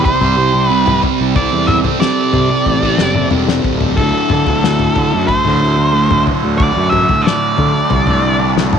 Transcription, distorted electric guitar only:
Already playing: C3
0.21 G3 C4
0.36 C3 G3 C4
0.53 muted distorted electric guitar stroke
0.69 C3 G3 C4
0.85 G3 C4
1.02 C3 G3 C4
1.35 C3 G3 C4
1.84 G3 C4
2.00 C3 G3 C4
2.32 C3 G3 C4
2.50 muted distorted electric guitar stroke
2.82 G3 C4
2.98 C3 G3 C4
3.15 muted distorted electric guitar stroke
3.31 C3 G3 C4
3.46 G3 C4
3.63 C3 G3 C4
3.96 D2 A2 D3
4.46 A2 D3
4.63 D2 A2 D3
4.96 D2 A2 D3
5.13 muted distorted electric guitar stroke
5.45 A2 D3
5.61 D2 A2 D3
5.78 muted distorted electric guitar stroke
5.93 D2 A2 D3
6.09 A2 D3
6.25 D2 A2 D3
6.59 D2 A2 D3
7.08 A2 D3
7.25 D2 A2 D3
7.57 D2 A2 D3
7.75 muted distorted electric guitar stroke
8.07 A2 D3
8.23 D2 A2 D3
8.40 muted distorted electric guitar stroke
8.56 D2 A2 D3
8.73 A2 D3

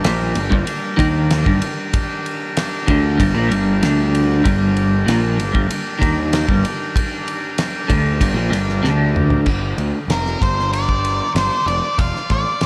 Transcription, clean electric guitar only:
0.05 A#2
0.37 G2
0.50 G2
0.66 muted clean electric guitar stroke
0.97 D#3
1.44 G2
2.87 D3
3.18 G2
3.35 A#2
3.48 G2
3.81 D3
4.44 G2
5.06 A#2
5.37 G2
5.53 G2
5.68 muted clean electric guitar stroke
5.99 D#3
6.47 G2
7.88 D3
8.21 G2
8.34 A#2
8.50 G2
8.83 D3

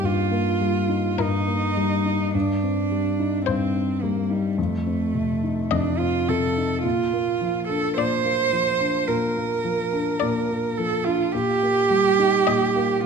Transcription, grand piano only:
Already playing: G2 G3 A#3 D#4
0.03 G2
0.31 A#3
0.61 G3
0.89 D#4
1.18 G2
1.48 A#3
1.77 G3
2.06 D#4
2.35 G2
2.63 C4
2.91 G3
3.19 D#4
3.48 G2
3.76 C4
4.03 G3
4.30 D#4
4.58 F2
4.87 C4
5.14 C3
5.44 D#4
5.71 F2
6.00 C4
6.29 C3
6.58 D#4
6.84 A#2
7.13 A#3
7.41 F3
7.70 D4
7.97 A#2
8.25 A#3
8.53 F3
8.80 D4
9.08 A#2
9.37 A#3
9.64 F3
9.93 D4
10.22 A#2
10.51 A#3
10.79 F3
11.06 D4
11.35 A#2
11.63 A#3
11.90 G3
12.19 D#4
12.48 A#2
12.76 A#3

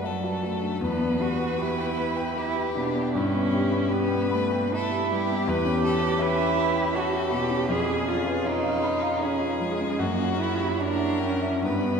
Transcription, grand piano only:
Already playing: F#2 D4 F#4 A4 D5 F#5 A5
0.04 D5
0.24 F#4
0.43 F#3
0.61 D4
0.81 E2
1.00 B3
1.19 G4
1.39 B4
1.58 G4
1.78 G5
1.97 B5
2.17 G5
2.36 B4
2.56 G4
2.77 B2
2.95 B3
3.15 G2
3.34 B3
3.53 G4
3.71 B4
3.90 G4
4.08 G5
4.31 B5
4.52 G5
4.72 B4
4.91 G4
5.11 G3
5.30 B3
5.48 E2
5.65 C#4
5.84 G4
6.01 B4
6.19 C#5
6.36 G5
6.57 B5
6.76 G5
6.94 C#5
7.13 G4
7.32 B2
7.51 C#4
7.69 F2
7.89 C#4
8.08 F4
8.26 B4
8.45 C#5
8.63 F5
8.83 B5
9.02 F5
9.21 C#5
9.40 F4
9.60 F3
9.81 C#4
9.99 F#2
10.20 C#4
10.37 E4
10.57 G4
10.77 C#5
10.98 E5
11.20 G5
11.42 E5
11.62 G2
11.84 B3

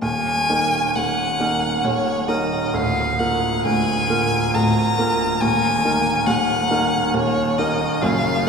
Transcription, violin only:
0.03 G#5
0.95 F#5
1.84 C#5
2.28 D#5
2.74 F5
3.19 F#5
3.65 G#5
4.54 A#5
5.41 G#5
6.26 F#5
7.14 C#5
7.58 D#5
8.02 F5

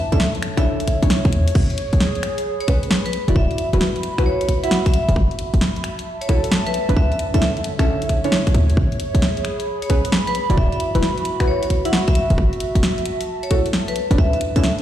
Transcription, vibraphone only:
0.12 E5
0.57 E5
2.60 C#5
3.06 B4
3.36 E5
3.51 E5
4.26 C#5
4.41 C#5
4.64 F#5
4.86 E5
4.94 E5
6.21 C#5
6.67 B4
6.96 E5
7.11 E5
7.34 E5
7.79 E5
9.82 C#5
10.27 B4
10.58 E5
10.72 E5
11.48 C#5
11.63 C#5
11.85 F#5
12.08 E5
12.15 E5
13.43 C#5
13.88 B4
14.18 E5
14.33 E5
14.56 E5

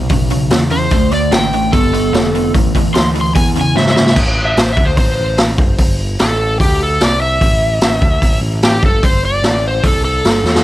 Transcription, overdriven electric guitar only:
0.10 E2 C#3
0.31 E2 C#3
0.51 E2 C#3
0.71 E2 C#3
0.92 D3 A3
1.12 D3 A3
1.32 D3 A3
1.54 D3 A3
1.73 D3 B3
1.93 D3 B3
2.13 D3 B3
2.35 D3 B3
2.54 A2 E3
2.75 A2 E3
2.94 A2 E3
3.14 A2 E3
3.35 E2 B2
3.56 E2 C#3
3.76 E2 C#3
3.97 E2 C#3

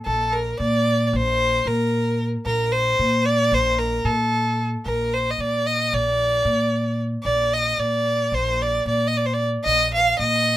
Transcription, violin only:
0.06 A4
0.33 A#4
0.60 D5
1.06 D5
1.16 C5
1.68 A#4
2.46 A#4
2.72 C5
3.25 D5
3.54 C5
3.79 A#4
4.05 A4
4.86 A#4
5.14 C5
5.31 D#5
5.40 D5
5.67 D#5
5.94 D5
7.23 D5
7.54 D#5
7.79 D5
8.34 C5
8.62 D5
8.88 D5
9.08 D#5
9.17 D5
9.26 C5
9.34 D5
9.64 D#5
9.94 F5
10.20 D#5

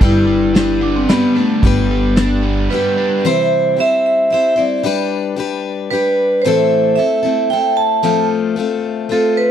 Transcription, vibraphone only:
0.05 E4
0.83 D4
0.96 C4
1.09 B3
1.36 A3
1.64 B3
2.70 B4
3.26 C5
3.80 E5
4.06 E5
4.33 E5
4.58 D5
5.91 B4
6.42 C5
6.96 E5
7.50 G5
7.77 A5
9.12 A4
9.37 B4

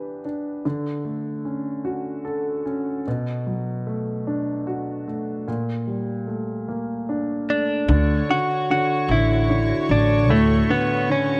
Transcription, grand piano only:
Already playing: E3 B3 D4 G4 B4
0.25 D4
0.65 D3
1.05 A3
1.45 C#4
1.85 F#4
2.25 A4
2.66 C#4
3.08 B2
3.47 F#3
3.87 A3
4.27 D4
4.67 F#4
5.07 A3
5.48 A#2
5.87 G3
6.27 A3
6.68 A#3
7.09 D4
7.50 A3
7.89 D3
8.30 D3
8.70 D3
9.12 D3
9.50 D3
9.90 D3
10.29 A2
10.70 D3
11.09 D3

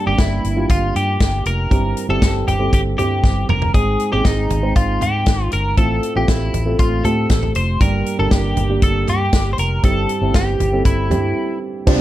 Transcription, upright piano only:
Already playing: G2 G3 A#3 D4 G4
0.06 G3 A#3 D4 G4
0.56 G3 A#3 D4 F4
1.71 G2 G3 C4 E4 G4
2.09 G3 C4 E4 G4
2.59 G3 C4 E4 A4
2.98 G3 C4 E4 G4
3.74 G#2 G#3 C4 D#4 G#4
4.12 G#3 C4 D#4 G#4
4.63 G#3 C4 D#4 C5
5.77 A2 A3 C4 F4 A4
6.15 A3 C4 F4 G4
6.66 A3 C4 F4 A4
7.04 A3 C4 F4 G4
7.80 G2 G3 A#3 D4 G4
8.19 G3 A#3 D4 A#4
8.70 G3 A#3 D4 G4
9.84 G2 G3 C4 E4 G4
10.21 G3 C4 E4 G4
10.73 G3 C4 E4 A4
11.10 G3 C4 E4 G4
11.87 C3 G3 C4 F4 G4 C5

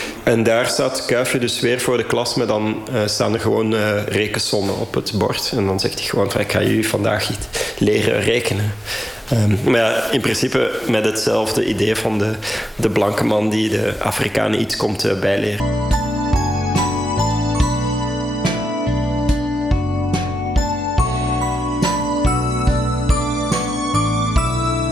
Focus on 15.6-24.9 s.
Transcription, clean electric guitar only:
Already playing: D4
15.91 D4
16.33 F#4
16.75 F#4
17.18 D4
17.60 D4
18.45 E4
18.87 D4
19.29 D4
19.71 F#4
20.14 F#4
20.56 D4
20.98 F#4
21.83 D4
22.26 F#4
22.68 D4
23.10 D4
23.52 B3
23.94 D4
24.36 E4

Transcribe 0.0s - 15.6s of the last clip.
En daar staat Kuifje dus weer voor de klas, maar dan staan er gewoon rekensommen op het bord. En dan zegt hij gewoon: Ik ga jullie vandaag iets leren rekenen. Um, maar ja, in principe met hetzelfde idee van de, de blanke man die de Afrikanen iets komt uh, bijleren.